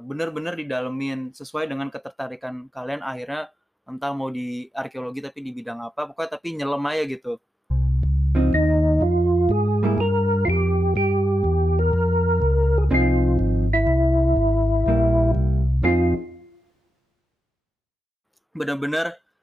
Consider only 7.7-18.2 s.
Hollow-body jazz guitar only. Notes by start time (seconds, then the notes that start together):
8.35 F3 C4 D#4
9.83 G3 A#3 E4
12.91 F3 C4 D#4 G#4
14.88 G3 A#3 E4
15.84 F3 C4 D#4 G#4